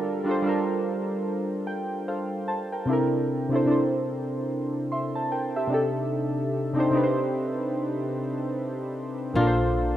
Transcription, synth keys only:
0.00 0.16 G3 medium
0.00 0.16 D4 medium
0.00 0.17 F4 medium
0.00 0.18 A4 medium
0.00 0.19 A#4 medium
0.24 0.40 G3 medium
0.24 0.41 D4 medium
0.24 0.41 F4 medium
0.29 0.42 A4 medium
0.29 0.43 C5 medium
0.42 1.84 G3 medium
0.42 1.85 D4 medium
0.42 1.86 F4 medium
0.47 1.87 A4 medium
0.47 1.88 A#4 medium
1.67 2.04 G5 medium
2.08 2.46 A4 soft
2.08 2.47 C5 medium
2.08 2.45 F5 medium
2.48 2.70 C5 medium
2.48 2.70 A5 medium
2.72 2.91 A#4 medium
2.72 3.10 G5 medium
2.85 3.40 C3 medium
2.85 3.41 C4 medium
2.85 3.41 D4 medium
2.89 3.42 E4 medium
2.89 3.43 A4 medium
2.89 3.43 A#4 medium
3.49 3.63 C3 medium
3.49 3.65 C4 medium
3.49 3.66 D4 medium
3.53 3.66 E4 medium
3.53 3.67 A4 medium
3.53 3.68 C5 medium
3.64 5.08 C3 medium
3.64 5.08 C4 medium
3.64 5.09 D4 medium
3.64 5.10 E4 medium
3.70 4.90 A4 medium
3.70 4.91 C5 medium
4.92 5.13 E5 soft
4.92 5.13 C6 medium
5.15 5.31 C5 soft
5.15 5.30 A5 medium
5.32 5.54 A#4 soft
5.32 5.54 G5 medium
5.56 5.72 G4 medium
5.56 5.94 E5 medium
5.67 6.56 C3 medium
5.67 6.57 C4 medium
5.67 6.58 D4 medium
5.67 6.58 D#4 medium
5.73 6.59 G4 medium
5.73 6.60 A4 medium
6.73 6.89 C3 medium
6.73 6.89 C4 medium
6.73 6.90 D4 medium
6.73 6.91 D#4 medium
6.79 6.91 G4 medium
6.79 6.92 C5 medium
6.90 8.33 C3 medium
6.90 8.33 C4 medium
6.90 8.34 D4 medium
6.90 8.35 D#4 medium
6.96 8.35 G4 medium
6.96 7.02 B4 medium
7.04 8.39 C5 medium
9.34 9.96 A#2 medium
9.34 9.96 A#3 medium
9.34 9.96 D4 medium
9.39 9.96 A4 medium
9.39 9.46 A#4 medium
9.47 9.96 C5 medium

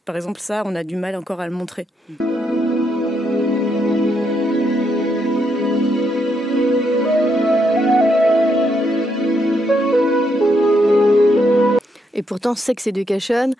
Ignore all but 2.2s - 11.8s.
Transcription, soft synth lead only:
6.57 7.06 B4 medium
7.05 7.30 D#5 loud
7.29 7.78 E5 loud
7.77 8.02 F#5 loud
8.01 8.97 E5 loud
9.69 9.91 C#5 medium
9.93 10.37 B4 loud
10.41 10.85 G#4 medium
10.89 11.38 G#4 loud
11.37 11.79 B4 loud

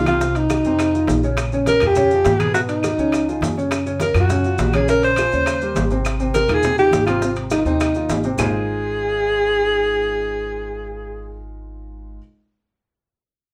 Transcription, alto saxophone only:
0.08 0.38 F4 medium
0.37 1.24 D#4 medium
1.68 1.88 A#4 medium
1.87 2.41 G4 loud
2.39 2.53 G#4 medium
2.54 2.61 F#4 medium
2.69 3.53 D#4 medium
4.02 4.19 A#4 medium
4.20 4.76 F#4 medium
4.75 4.89 G#4 medium
4.89 5.03 A#4 loud
5.04 5.87 C5 loud
6.34 6.55 A#4 medium
6.54 6.78 G#4 loud
6.79 7.05 G4 loud
7.06 7.34 F4 medium
7.52 7.65 D#4 medium
7.66 8.20 D#4 medium
8.40 11.48 G#4 loud

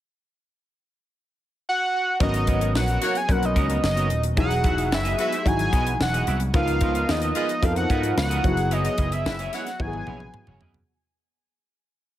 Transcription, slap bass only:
2.20 2.42 G#1 medium
2.48 2.75 G#1 medium
2.75 2.96 A#1 medium
3.29 3.56 B1 medium
3.56 3.77 C#2 medium
3.83 4.10 F#1 medium
4.10 4.31 D#1 medium
4.37 4.58 E1 loud
4.64 4.92 E1 medium
4.92 5.13 F#1 medium
5.46 5.67 G#1 medium
5.73 5.94 B1 medium
6.00 6.21 E1 medium
6.27 6.48 C2 medium
6.54 6.75 C#2 loud
6.81 7.02 C#2 medium
7.09 7.30 D#2 medium
7.63 7.84 F2 medium
7.90 8.11 G#2 medium
8.17 8.38 C#2 medium
8.44 8.87 F#1 medium
8.98 9.20 F#1 medium
9.25 9.47 F#1 medium
9.80 10.01 G#1 medium
10.07 10.28 A#1 medium
10.47 10.58 F#1 medium
10.61 10.82 F#2 medium

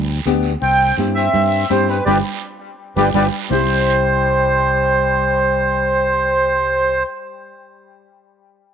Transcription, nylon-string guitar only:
0.26 0.52 B3 medium
0.26 0.52 D4 medium
0.26 0.52 G4 medium
0.98 1.24 C4 medium
0.98 1.24 E4 medium
0.98 1.24 G4 medium
1.70 1.96 C4 medium
1.70 1.96 E4 medium
1.70 1.96 G4 medium
2.07 2.19 D4 medium
2.07 2.19 F4 medium
2.07 2.19 G4 medium
2.98 3.09 D4 medium
2.98 3.09 F4 medium
2.98 3.09 G4 medium
3.16 3.27 D4 medium
3.16 3.27 F4 medium
3.16 3.27 G4 medium
3.49 7.01 C4 medium
3.49 7.03 E4 medium
3.49 7.05 G4 medium

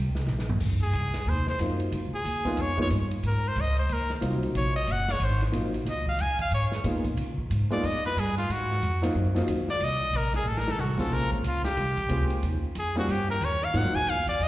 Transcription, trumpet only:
0.82 1.31 G#4 medium
1.29 1.48 C5 medium
1.49 1.60 C5 medium
2.15 2.63 G#4 medium
2.61 2.80 C#5 medium
2.82 2.88 C#5 medium
3.27 3.49 A#4 medium
3.48 3.62 C5 medium
3.61 3.78 D#5 medium
3.79 3.94 C5 medium
3.93 4.12 A#4 medium
4.57 4.75 C#5 medium
4.76 4.93 D#5 medium
4.92 5.13 F#5 medium
5.11 5.26 C#5 medium
5.24 5.43 C5 medium
5.90 6.07 D#5 medium
6.09 6.23 F5 medium
6.21 6.41 G#5 medium
6.41 6.52 F5 medium
6.55 6.66 C#5 medium
7.72 7.87 D5 medium
7.86 8.05 D#5 loud
8.06 8.21 B4 loud
8.19 8.38 G#4 medium
8.38 8.53 F4 medium
8.52 9.04 F#4 medium
9.70 9.85 D5 medium
9.84 10.18 D#5 loud
10.17 10.35 A#4 medium
10.36 10.50 G#4 medium
10.48 10.59 A4 medium
10.58 10.73 A#4 loud
10.71 10.82 A4 medium
10.80 10.99 F#4 medium
11.00 11.15 A4 medium
11.13 11.33 A#4 loud
11.33 11.48 C#4 medium
11.47 11.64 F4 medium
11.65 12.39 G4 medium
12.79 12.96 G#4 medium
12.99 13.13 F#4 medium
13.11 13.30 G4 medium
13.31 13.46 A#4 medium
13.45 13.66 C#5 medium
13.64 13.79 F5 medium
13.77 13.97 F#5 medium
13.95 14.11 G#5 loud
14.10 14.28 F5 loud
14.29 14.44 D5 loud
14.43 14.48 D#5 loud

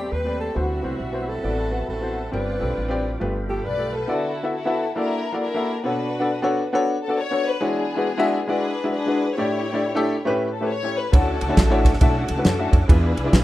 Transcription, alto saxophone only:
0.00 0.14 G4 medium
0.12 0.40 B4 medium
0.41 0.58 A4 medium
0.57 1.31 F#4 medium
1.29 1.89 A4 medium
1.90 2.30 A4 medium
2.33 3.17 B4 medium
3.50 3.67 G4 medium
3.66 3.97 B4 medium
3.95 4.10 A4 medium

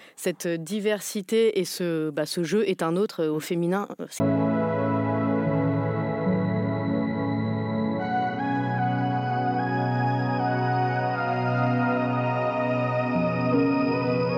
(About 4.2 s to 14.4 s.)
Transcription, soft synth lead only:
7.99 8.40 F#5 loud
8.38 8.79 G#5 medium
8.77 9.59 F#5 medium
9.58 10.40 G#5 loud
10.38 11.14 F#5 loud
11.15 11.97 F5 loud
11.96 13.53 D#5 loud
13.52 13.94 A#4 medium
13.92 14.30 B4 medium
14.29 14.38 C#5 loud

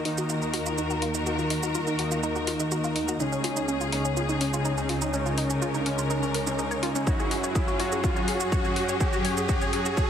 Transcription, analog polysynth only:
0.05 1.24 D#3 loud
0.05 1.24 A#3 medium
0.05 1.24 D#4 loud
1.26 1.96 D#3 medium
1.26 1.96 A#3 medium
1.26 1.96 D#4 medium
1.99 3.17 D#3 medium
1.99 3.17 A#3 medium
1.99 3.17 D#4 loud
3.20 3.90 C#3 medium
3.20 3.90 G#3 medium
3.20 3.90 C#4 medium
3.92 5.11 C#3 medium
3.92 5.11 G#3 medium
3.92 5.11 C#4 loud
5.13 5.83 C#3 medium
5.13 5.83 G#3 medium
5.13 5.83 C#4 medium
5.86 6.44 C#3 loud
5.86 6.44 G#3 medium
5.86 6.44 C#4 loud
6.47 7.04 C#3 medium
6.47 7.04 G#3 medium
6.47 7.04 C#4 medium
7.07 7.77 F#3 medium
7.07 7.77 C#4 medium
7.07 7.77 F#4 medium
7.80 8.98 F#3 medium
7.80 8.98 C#4 medium
7.80 8.98 F#4 loud
9.00 9.70 F#3 medium
9.00 9.70 C#4 medium
9.00 9.70 F#4 medium
9.73 10.09 F#3 medium
9.73 10.09 C#4 medium
9.73 10.09 F#4 loud

